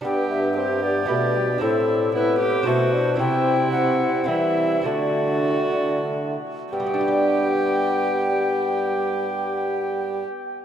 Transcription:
<<
  \new Staff \with { instrumentName = "Recorder" } { \time 3/4 \key g \major \tempo 4 = 102 g''8 e''4 d''8 d''4 | a'4 b'4 c''4 | g''4 fis''4 e''4 | d''2 r4 |
g''2.~ | g''2. | }
  \new Staff \with { instrumentName = "Viola" } { \time 3/4 \key g \major g'4 g'2 | e'4 e'8 g'8 fis'4 | e'2 e'4 | fis'2~ fis'8 r8 |
g'2.~ | g'2. | }
  \new Staff \with { instrumentName = "Lute" } { \time 3/4 \key g \major <d' g' b'>2 <d' g' b'>4 | <c' e' a'>2 <e' a' c''>4 | <c' e'>2 <c' e'>4 | <a d' fis'>2. |
<g, g b d' g' d''>2.~ | <g, g b d' g' d''>2. | }
  \new Staff \with { instrumentName = "Lute" } { \clef bass \time 3/4 \key g \major g,2 b,4 | a,2 b,4 | c2 e4 | d2~ d8 r8 |
r2. | r2. | }
  \new Staff \with { instrumentName = "Bassoon" } { \time 3/4 \key g \major b4 c'8 b8 a8 g8 | c'4 b4 a8 d'8 | c'2 g4 | a2~ a8 r8 |
b2.~ | b2. | }
  \new Staff \with { instrumentName = "Bassoon" } { \clef bass \time 3/4 \key g \major g,2 b,4 | a,2 b,4 | c2 e4 | d2~ d8 r8 |
g2.~ | g2. | }
>>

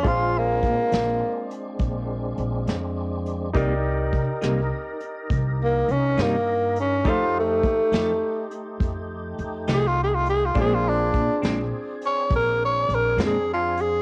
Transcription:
<<
  \new Staff \with { instrumentName = "Grand piano" } { \time 12/8 \key bes \mixolydian \tempo 4. = 68 <f' aes' c'' f''>1. | <ees' g' bes' d''>1. | <ees' g' a' c''>1. | <d' f' aes' c''>1. | }
  \new Staff \with { instrumentName = "Tenor saxophone" } { \time 12/8 \key bes \mixolydian f'8 bes2 r2. r8 | r2. r8 bes8 des'8 bes4 des'8 | f'8 a2 r2 aes'16 f'16 aes'16 f'16 aes'16 f'16 | aes'16 f'16 d'4 r4 des''8 bes'8 des''8 bes'8 aes'8 f'8 aes'8 | }
  \new Staff \with { instrumentName = "Tonewheel organ" } { \time 12/8 \key bes \mixolydian <aes c' d'>1. | <ees' bes'>1. | <a ees' g'>1. | <c' d' aes'>1. | }
  \new Staff \with { instrumentName = "Clean electric guitar" } { \time 12/8 \key bes \mixolydian r1. | <c g bes ees'>8 r4 <c g bes ees'>8 r2 r8 <c g bes ees'>8 r4 | <f a ees' g'>8 r4 <f a ees' g'>8 r2 r8 <f a ees' g'>8 r4 | <bes, aes c' d'>8 r4 <bes, aes c' d'>8 r2 r8 <bes, aes c' d'>8 r4 | }
  \new Staff \with { instrumentName = "Upright bass" } { \clef bass \time 12/8 \key bes \mixolydian bes,,4 bes,16 r16 bes,,8 r4 bes,,4 bes,,8 f,4. | c,4 c16 r16 c,8 r4 c,4 c,8 g,4. | f,4 f16 r16 f,8 r4 f,4 f,8 c,4. | bes,,4 bes,16 r16 bes,,8 r4 bes,,4 bes,,8 f,4. | }
  \new DrumStaff \with { instrumentName = "Drums" } \drummode { \time 12/8 <hh bd>4 <hh bd>8 <hh sn>4 hh8 <hh bd>4 hh8 <hh sn>4 hh8 | <hh bd>4 <hh bd>8 <hh sn>4 hh8 <hh bd>4 hh8 <hh sn>4 hh8 | <hh bd>4 <hh bd>8 <hh sn>4 hh8 <hh bd>4 hh8 <hh sn>4 hh8 | <hh bd>4 <hh bd>8 <hh sn>4 hh8 <hh bd>4 hh8 <hh sn>4 hh8 | }
>>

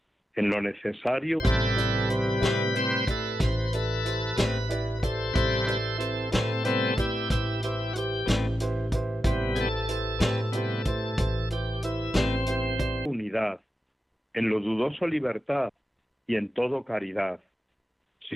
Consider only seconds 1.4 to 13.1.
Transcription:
<<
  \new Staff \with { instrumentName = "Grand piano" } { \time 12/8 \key a \minor \tempo 4. = 62 <e' g' b' c''>8 <e' g' b' d''>8 <e' g' b' c''>8 <e' g' b' c''>8 <e' g' b' c''>8 <e' g' b' d''>8 <e' g' b' c''>8 <e' g' b' d''>8 <e' g' b' c''>8 <e' g' b' c''>8 <e' g' b' d''>8 <e' g' b' d''>8 | <e' g' b' c''>8 <e' g' b' d''>8 <e' g' b' c''>8 <e' g' b' c''>8 <e' g' b' c''>8 <e' g' b' d''>8 <e' g' b' c''>8 <e' g' b' c''>8 <e' g' b' c''>8 <e' g' b' c''>8 <e' g' b' c''>8 <e' g' b' c''>8 | <e' g' b' c''>8 <e' g' b' c''>8 <e' g' b' c''>8 <e' g' b' c''>8 <e' g' b' c''>8 <e' g' b' c''>8 <e' g' b' c''>8 <e' g' b' c''>8 <e' g' b' c''>8 <e' g' b' d''>8 <e' g' b' c''>8 <e' g' b' d''>8 | }
  \new Staff \with { instrumentName = "Tonewheel organ" } { \time 12/8 \key a \minor a'4 r4 c''8 a'8 c''8 a'4 r4 <a' b' c''>8 | <a' c''>8 <a' c''>8 <c' a'>8 <c' a'>8 <c' a'>8 <e' g'>8 <e' g'>8 <e' g'>8 <fis' g'>8 r4. | r8 <gis' a'>2. g'8 e'8 c'4. | }
  \new Staff \with { instrumentName = "Tonewheel organ" } { \clef bass \time 12/8 \key a \minor <c g b'>2 <c g c'>8 r2. r8 | <c g b'>8 r4. <c g b>8 r2. r8 | <c g b>8 r4. <c g b>8 r2. r8 | }
  \new Staff \with { instrumentName = "Clean electric guitar" } { \time 12/8 \key a \minor r4. <a c' g' b'>8 r2 r8 <a c' g' b'>8 r4 | r4. <a c' g' b'>8 r2 r8 <a c' g' b'>8 r4 | r4. <a c' g' b'>8 r2 r8 <a c' g' b'>8 r4 | }
  \new Staff \with { instrumentName = "Upright bass" } { \clef bass \time 12/8 \key a \minor a,,4. a,4. a,,4. a,,4. | a,,4. a,4. a,,4. a,,4. | a,,4. a,4. a,,4. a,,4. | }
  \new DrumStaff \with { instrumentName = "Drums" } \drummode { \time 12/8 <hh bd>8 hh8 hh8 <hh sn>8 hh8 <hh bd>8 <hh bd sn>8 hh8 hh8 <hh sn>8 hh8 <hh bd>8 | <hh bd>8 hh8 hh8 <hh sn>8 hh8 <hh bd>8 <hh bd>8 hh8 hh8 <hh sn>8 hh8 <hh bd>8 | <hh bd>8 hh8 hh8 <hh sn>8 hh8 <hh bd>8 <hh bd>8 hh8 hh8 <hh sn>8 hh8 <hh bd>8 | }
>>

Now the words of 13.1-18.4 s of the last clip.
unidad, en lo dudoso libertad, y en todo caridad. Si